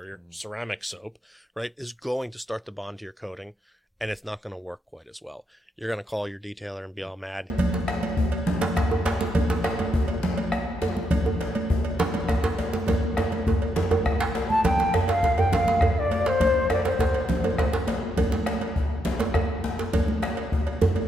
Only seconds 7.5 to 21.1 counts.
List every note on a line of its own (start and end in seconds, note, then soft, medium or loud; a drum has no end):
7.58 bombo low medium
7.58 cowbell medium
7.58 high conga soft
7.58 djembe bass medium
7.58 low conga medium
7.73 bombo rim soft
7.73 djembe slap medium
7.88 bombo rim loud
7.88 cowbell medium
7.88 djembe slap medium
7.88 high conga soft
8.03 cowbell medium
8.03 high conga medium
8.17 bombo low loud
8.17 djembe tone medium
8.17 djembe bass medium
8.32 cowbell medium
8.47 djembe slap medium
8.47 low conga medium
8.61 cowbell medium
8.61 djembe slap loud
8.61 high conga medium
8.76 bombo rim loud
8.76 bombo low loud
8.76 cowbell soft
8.76 djembe slap medium
8.76 djembe bass medium
8.91 djembe tone medium
9.05 cowbell medium
9.05 djembe slap medium
9.05 djembe slap loud
9.05 djembe tone medium
9.20 bombo rim soft
9.20 djembe slap medium
9.20 high conga medium
9.35 bombo low medium
9.35 cowbell medium
9.35 high conga soft
9.35 djembe tone medium
9.35 low conga medium
9.35 djembe bass medium
9.50 bombo rim soft
9.50 djembe slap medium
9.64 bombo rim loud
9.64 cowbell medium
9.64 djembe slap medium
9.64 high conga soft
9.79 cowbell soft
9.79 djembe tone medium
9.79 high conga medium
9.94 bombo low loud
9.94 djembe tone medium
9.94 djembe bass medium
10.08 cowbell soft
10.23 djembe slap medium
10.23 low conga medium
10.38 cowbell medium
10.38 high conga medium
10.52 bombo rim loud
10.52 cowbell soft
10.52 djembe bass medium
10.82 cowbell soft
10.82 djembe slap medium
10.82 djembe tone medium
10.96 bombo rim soft
10.96 high conga medium
11.11 bombo low loud
11.11 cowbell medium
11.11 high conga soft
11.11 low conga medium
11.11 djembe bass medium
11.25 bombo rim soft
11.25 djembe tone medium
11.41 cowbell soft
11.41 djembe slap medium
11.55 cowbell soft
11.55 high conga medium
11.70 bombo low loud
11.70 djembe tone medium
11.70 djembe bass medium
11.85 cowbell soft
11.99 djembe slap medium
11.99 djembe slap loud
11.99 low conga medium
12.14 cowbell soft
12.14 high conga medium
12.28 bombo rim medium
12.28 bombo low medium
12.28 cowbell soft
12.28 djembe slap medium
12.28 djembe bass medium
12.44 djembe slap loud
12.58 cowbell soft
12.58 djembe slap medium
12.58 djembe tone medium
12.73 bombo rim soft
12.73 djembe slap medium
12.73 high conga medium
12.87 bombo low medium
12.87 cowbell medium
12.87 high conga soft
12.87 djembe tone medium
12.87 djembe bass medium
12.87 low conga medium
13.03 bombo rim soft
13.03 high conga soft
13.17 bombo rim medium
13.17 cowbell soft
13.17 djembe slap medium
13.17 djembe tone medium
13.32 cowbell soft
13.32 high conga medium
13.47 bombo low loud
13.47 djembe tone medium
13.47 djembe bass medium
13.62 cowbell soft
13.62 djembe slap soft
13.76 bombo rim soft
13.76 djembe slap medium
13.76 djembe tone loud
13.76 low conga medium
13.91 bombo rim soft
13.91 cowbell soft
13.91 djembe tone loud
13.91 high conga medium
14.05 bombo rim loud
14.05 bombo low medium
14.05 cowbell soft
14.05 djembe slap soft
14.05 djembe bass medium
14.20 djembe slap loud
14.20 high conga soft
14.35 cowbell soft
14.35 djembe slap medium
14.35 djembe tone medium
14.50 14.63 A5 medium
14.50 high conga medium
14.64 14.92 G5 medium
14.64 bombo low medium
14.64 cowbell medium
14.64 djembe slap medium
14.64 low conga medium
14.64 djembe bass medium
14.79 djembe slap medium
14.79 high conga medium
14.94 bombo rim medium
14.94 cowbell soft
14.94 djembe slap medium
14.94 djembe bass medium
15.08 15.40 F5 medium
15.08 cowbell soft
15.08 djembe slap medium
15.08 high conga soft
15.23 bombo low loud
15.23 djembe slap medium
15.23 djembe tone medium
15.37 15.55 G5 medium
15.37 bombo rim soft
15.37 cowbell soft
15.37 djembe bass medium
15.52 16.00 F5 medium
15.52 djembe slap medium
15.52 djembe slap loud
15.52 low conga medium
15.52 djembe bass medium
15.67 bombo rim soft
15.67 djembe slap medium
15.67 high conga medium
15.81 bombo rim medium
15.81 bombo low medium
15.81 cowbell medium
15.81 djembe bass medium
15.99 16.29 D5 medium
16.11 cowbell medium
16.11 djembe tone medium
16.26 16.71 C5 medium
16.26 djembe slap soft
16.26 djembe slap medium
16.40 bombo low medium
16.40 cowbell medium
16.40 djembe bass medium
16.40 low conga medium
16.70 16.85 D5 medium
16.70 bombo rim medium
16.70 cowbell soft
16.70 djembe slap medium
16.70 djembe tone medium
16.85 17.70 C5 medium
16.85 cowbell soft
16.85 djembe slap medium
16.85 high conga soft
16.99 bombo low loud
16.99 djembe slap medium
16.99 djembe tone medium
17.14 bombo rim soft
17.14 cowbell soft
17.29 djembe slap medium
17.29 djembe bass medium
17.29 low conga medium
17.44 bombo rim soft
17.44 cowbell medium
17.44 high conga medium
17.44 djembe tone medium
17.58 bombo rim medium
17.58 bombo low medium
17.58 cowbell soft
17.58 djembe slap medium
17.73 djembe slap medium
17.87 cowbell medium
17.87 djembe slap medium
17.87 djembe tone medium
18.03 djembe slap soft
18.17 bombo low medium
18.17 cowbell medium
18.17 djembe tone medium
18.17 djembe bass medium
18.17 low conga medium
18.32 djembe slap medium
18.32 high conga medium
18.46 bombo rim medium
18.46 cowbell medium
18.46 djembe slap medium
18.61 cowbell soft
18.61 high conga soft
18.76 bombo low medium
18.76 djembe tone medium
18.90 bombo rim soft
19.05 djembe slap medium
19.05 low conga medium
19.05 djembe bass medium
19.20 bombo rim soft
19.20 cowbell soft
19.20 djembe slap medium
19.20 high conga medium
19.34 bombo rim loud
19.34 bombo low loud
19.34 cowbell soft
19.34 djembe tone medium
19.64 djembe slap medium
19.64 djembe tone medium
19.79 djembe slap soft
19.79 djembe slap medium
19.93 bombo low medium
19.93 cowbell medium
19.93 djembe tone medium
19.93 low conga medium
19.93 djembe bass medium
20.08 bombo rim soft
20.08 djembe slap soft
20.08 high conga medium
20.22 bombo rim medium
20.22 cowbell medium
20.22 djembe slap medium
20.22 high conga soft
20.37 cowbell medium
20.37 djembe slap soft
20.52 bombo low loud
20.52 high conga soft
20.52 djembe tone medium
20.67 bombo rim soft
20.67 cowbell soft
20.81 djembe slap medium
20.81 low conga medium
20.81 djembe bass medium
20.96 cowbell soft
20.96 high conga medium